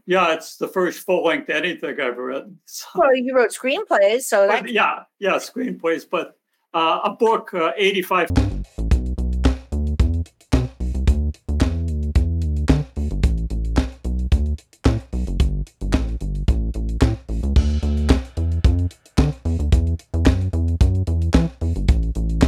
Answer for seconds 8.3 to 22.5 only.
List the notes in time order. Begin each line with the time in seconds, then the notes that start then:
8.37 G2, kick, snare, clap
8.51 G1, closed hi-hat
8.64 open hi-hat
8.78 A1, closed hi-hat
8.91 B1, kick, closed hi-hat
9.06 closed hi-hat
9.18 B1, closed hi-hat
9.33 closed hi-hat
9.45 kick, snare, clap
9.72 D2, closed hi-hat
9.87 closed hi-hat
9.99 E2, kick, closed hi-hat
10.14 closed hi-hat
10.26 closed hi-hat
10.41 closed hi-hat
10.53 B2, kick, snare, clap
10.80 B1, open hi-hat
10.95 C2, closed hi-hat
11.07 D2, kick, closed hi-hat
11.34 closed hi-hat
11.49 D2, closed hi-hat
11.61 E2, kick, snare, clap
11.88 D2, closed hi-hat
12.03 closed hi-hat
12.15 E2, kick, closed hi-hat
12.42 D2, closed hi-hat
12.57 closed hi-hat
12.69 D3, kick, snare, clap
12.96 D2, open hi-hat
13.11 G1, closed hi-hat
13.23 A1, kick, closed hi-hat
13.38 closed hi-hat
13.50 A1, closed hi-hat
13.65 closed hi-hat
13.77 kick, snare, clap
13.92 closed hi-hat
14.04 B1, closed hi-hat
14.19 closed hi-hat
14.32 D2, kick, closed hi-hat
14.46 closed hi-hat
14.58 closed hi-hat
14.73 closed hi-hat
14.85 A2, kick, snare, clap
15.00 closed hi-hat
15.13 B1, open hi-hat
15.27 F#1, closed hi-hat
15.40 G1, kick, closed hi-hat
15.67 closed hi-hat
15.81 G1, closed hi-hat
15.93 A1, kick, snare, clap
16.08 closed hi-hat
16.21 G1, closed hi-hat
16.35 closed hi-hat
16.48 A1, kick, closed hi-hat
16.74 A1, closed hi-hat
16.89 closed hi-hat
17.02 A2, kick, snare, clap
17.29 A1, open hi-hat
17.43 C#2, closed hi-hat
17.56 D2, kick, crash
17.70 closed hi-hat
17.83 D2, closed hi-hat
17.97 closed hi-hat
18.10 kick, snare, clap
18.25 closed hi-hat
18.37 E2, closed hi-hat
18.52 closed hi-hat
18.64 F2, kick, closed hi-hat
18.79 closed hi-hat
18.91 closed hi-hat
19.06 closed hi-hat
19.18 D3, kick, snare, clap
19.33 closed hi-hat
19.45 E2, open hi-hat
19.59 D2, closed hi-hat
19.72 E2, kick, closed hi-hat
19.87 closed hi-hat
19.99 closed hi-hat
20.14 E2, closed hi-hat
20.26 F#2, kick, snare, clap
20.41 closed hi-hat
20.53 E2, closed hi-hat
20.68 closed hi-hat
20.81 F#2, kick, closed hi-hat
20.95 closed hi-hat
21.07 E2, closed hi-hat
21.22 closed hi-hat
21.34 E3, kick, snare, clap
21.61 E2, open hi-hat
21.76 G1, closed hi-hat
21.88 A1, kick, closed hi-hat
22.03 closed hi-hat
22.15 A1, closed hi-hat
22.30 closed hi-hat
22.42 kick, snare, clap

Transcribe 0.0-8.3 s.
yeah, it's the first full length anything I've written. So. Well, you wrote screenplays, so that yeah, yeah, screenplays, but uh, a book uh, eighty-five